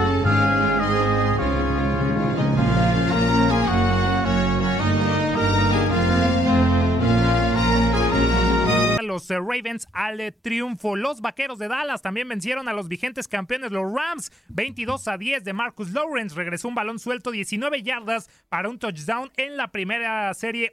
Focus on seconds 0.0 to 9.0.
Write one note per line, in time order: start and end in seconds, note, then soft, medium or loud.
0.00 0.25 F#1 medium
0.00 0.25 F#2 medium
0.00 0.26 C#3 medium
0.00 0.23 C#4 soft
0.00 0.24 A4 medium
0.06 0.25 C#4 soft
0.06 0.25 A4 medium
0.06 0.25 A5 medium
0.24 1.37 G#1 medium
0.24 1.37 G#2 medium
0.24 0.77 G#2 medium
0.24 0.78 G#2 medium
0.24 0.42 G#3 medium
0.24 0.78 C#4 medium
0.24 0.42 F4 medium
0.24 0.77 G#4 medium
0.24 0.42 F5 medium
0.24 0.81 F5 medium
0.43 0.62 C#4 medium
0.43 0.62 G#4 medium
0.43 0.62 G#5 medium
0.61 0.81 G#3 soft
0.61 0.81 F4 medium
0.61 0.82 F5 medium
0.80 1.38 G#2 medium
0.80 1.39 C4 medium
0.80 0.98 D#4 soft
0.80 0.98 G#4 medium
0.80 1.40 G#4 medium
0.80 1.38 D#5 medium
0.80 0.99 C6 medium
1.00 1.19 C4 soft
1.00 1.20 C5 soft
1.00 1.20 G#5 soft
1.19 1.39 D#4 soft
1.19 1.39 G#4 soft
1.19 1.39 C6 soft
1.39 2.37 C#2 soft
1.39 2.35 G#2 soft
1.39 1.45 C#3 soft
1.39 1.94 C#3 medium
1.39 1.57 G#3 soft
1.39 2.35 C#4 soft
1.39 1.57 F4 soft
1.39 2.36 F4 soft
1.39 2.35 C#5 medium
1.39 1.58 F5 soft
1.46 1.52 C#3 soft
1.54 1.60 C#3 soft
1.58 1.68 C#3 soft
1.58 1.78 C#4 soft
1.58 1.78 G#4 soft
1.58 1.79 G#5 soft
1.69 1.76 C#3 soft
1.77 1.84 C#3 soft
1.77 1.98 G#3 soft
1.77 1.98 F4 soft
1.77 1.98 F5 soft
1.85 1.92 C#3 soft
1.93 2.00 C#3 soft
1.93 2.15 C#3 soft
1.98 2.08 C#3 soft
1.98 2.18 C#4 soft
1.98 2.17 G#4 soft
1.98 2.18 G#5 soft
2.09 2.15 C#3 medium
2.15 2.23 C#3 medium
2.15 2.37 D#3 soft
2.15 2.36 G#3 soft
2.15 2.34 F4 soft
2.15 2.36 F5 soft
2.24 2.31 C#3 medium
2.32 2.39 C#3 medium
2.32 2.55 F3 soft
2.32 2.54 D#4 soft
2.37 2.48 C#3 medium
2.37 2.57 C#4 soft
2.37 2.56 G#4 soft
2.37 2.45 D#5 soft
2.37 2.56 G#5 soft
2.55 3.06 A#1 medium
2.55 3.08 A#2 medium
2.55 3.06 A#2 medium
2.55 2.74 F3 medium
2.55 4.76 A#3 medium
2.55 2.74 A#3 soft
2.55 4.76 C#4 medium
2.55 2.74 C#4 soft
2.55 3.13 F4 medium
2.55 3.11 F5 medium
2.75 2.93 F3 soft
2.75 2.94 A#3 soft
2.75 2.93 A#3 soft
2.75 2.94 F4 soft
2.93 3.11 F3 soft
2.93 3.11 A#3 soft
2.93 3.12 C#4 soft
3.10 3.62 A#1 medium
3.10 3.61 A#2 medium
3.10 3.30 F3 soft
3.10 3.30 A#3 soft
3.10 3.31 A#3 soft
3.10 3.30 F4 soft
3.10 3.52 A#4 medium
3.10 3.49 A#5 medium
3.31 3.49 F3 soft
3.31 3.49 A#3 soft
3.31 3.49 C#4 soft
3.49 3.69 F3 soft
3.49 3.68 A#3 soft
3.49 3.68 F4 medium
3.49 3.69 G#4 medium
3.49 3.68 G#5 medium
3.68 4.18 F#1 medium
3.68 4.17 F#2 medium
3.68 3.86 F#3 soft
3.68 3.86 A#3 soft
3.68 3.86 C#4 soft
3.68 4.27 F#4 medium
3.68 4.24 F#5 medium
3.87 4.04 F#3 soft
3.87 4.06 A#3 soft
3.87 4.05 A#3 soft
3.87 4.06 F#4 soft
4.05 4.24 F#3 soft
4.05 4.24 A#3 soft
4.05 4.25 C#4 soft
4.24 4.73 F#1 medium
4.24 4.74 F#2 medium
4.24 4.43 F#3 soft
4.24 4.43 A#3 soft
4.24 4.61 C#4 medium
4.24 4.43 F#4 soft
4.24 4.59 C#5 medium
4.42 4.60 F#3 soft
4.42 4.60 A#3 soft
4.42 4.60 C#4 soft
4.60 4.80 F#3 soft
4.60 4.79 A#3 soft
4.60 4.82 C#4 medium
4.60 4.80 F#4 soft
4.60 4.79 C#5 medium
4.79 5.28 G1 medium
4.79 5.29 G2 medium
4.79 4.97 G3 soft
4.79 6.42 A#3 medium
4.79 4.97 A#3 soft
4.79 4.97 D#4 soft
4.79 5.37 D#4 medium
4.79 5.89 D#4 medium
4.79 5.35 D#5 medium
4.99 5.16 G3 soft
4.99 5.17 A#3 soft
4.99 5.16 A#3 soft
4.99 5.17 G4 soft
5.17 5.35 G3 soft
5.17 5.35 A#3 soft
5.17 5.35 D#4 soft
5.34 5.85 G1 medium
5.34 5.84 G2 medium
5.34 5.53 G3 soft
5.34 5.53 A#3 soft
5.34 5.53 G4 soft
5.34 5.72 A#4 medium
5.34 5.72 A#5 medium
5.54 5.71 G3 soft
5.54 5.71 A#3 soft
5.54 5.71 D#4 soft
5.71 5.91 G3 soft
5.71 5.88 A#3 soft
5.71 5.89 A#3 soft
5.71 5.90 G4 soft
5.71 5.90 G#4 medium
5.71 5.91 G#5 medium
5.89 6.39 F1 medium
5.89 6.39 F2 medium
5.89 6.07 A#3 soft
5.89 6.08 A#3 soft
5.89 6.07 C4 soft
5.89 7.01 C4 medium
5.89 6.30 F4 medium
5.89 6.45 F5 medium
6.09 6.28 F3 soft
6.09 6.25 A#3 soft
6.09 6.25 C4 soft
6.09 6.27 C4 soft
6.26 6.45 A#3 soft
6.26 6.42 C4 soft
6.44 6.94 F1 medium
6.44 6.94 F2 medium
6.44 6.63 A3 soft
6.44 7.01 A3 medium
6.44 6.61 C4 soft
6.44 6.82 C4 medium
6.44 6.62 F4 soft
6.44 6.82 C5 medium
6.63 6.82 F3 soft
6.63 6.81 C4 medium
6.63 6.82 C4 soft
6.63 6.81 F4 soft
6.81 7.00 A3 soft
6.81 7.01 C4 medium
6.81 7.00 F4 soft
6.98 7.50 A#1 medium
6.98 7.50 A#2 medium
6.98 7.17 A#3 medium
6.98 8.11 A#3 medium
6.98 7.17 C#4 medium
6.98 8.12 C#4 medium
6.98 7.57 F4 medium
6.98 7.53 F5 medium
7.17 7.37 F3 soft
7.17 7.37 A#3 soft
7.17 7.37 C#4 medium
7.17 7.36 F4 soft
7.37 7.56 A#3 soft
7.37 7.56 C#4 soft
7.55 8.05 A#1 medium
7.55 8.05 A#2 medium
7.55 7.75 F3 medium
7.55 7.74 A#3 medium
7.55 7.75 C#4 soft
7.55 7.74 F4 medium
7.55 7.95 A#4 medium
7.55 7.93 A#5 medium
7.72 7.92 A#3 medium
7.72 7.91 C#4 medium
7.91 8.12 F3 medium
7.91 8.11 A#3 medium
7.91 8.12 C#4 soft
7.91 8.11 F4 medium
7.91 8.13 G#4 medium
7.91 8.11 G#5 medium
8.11 8.61 A#1 medium
8.11 8.60 A#2 medium
8.11 8.29 G#3 medium
8.11 8.98 G#3 medium
8.11 8.28 C#4 medium
8.11 8.98 F#4 medium
8.11 8.67 A#4 medium
8.11 8.66 A#5 medium
8.28 8.49 F#3 medium
8.28 8.48 A#3 soft
8.28 8.48 F#4 soft
8.47 8.67 G#3 soft
8.47 8.66 C#4 soft
8.66 8.98 A#1 medium
8.66 8.98 A#2 medium
8.66 8.86 F#3 soft
8.66 8.86 A#3 medium
8.66 8.86 F#4 medium
8.66 8.98 D#5 medium
8.66 8.98 D#6 medium
8.85 8.98 G#3 soft
8.85 8.98 C#4 soft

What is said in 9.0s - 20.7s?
a los eh, Ravens al eh, triunfo. Los Vaqueros de Dallas también vencieron a los vigentes campeones, los Rams, 22 a 10 de Marcus Lawrence. Regresó un balón suelto 19 yardas para un touchdown en la primera primera serie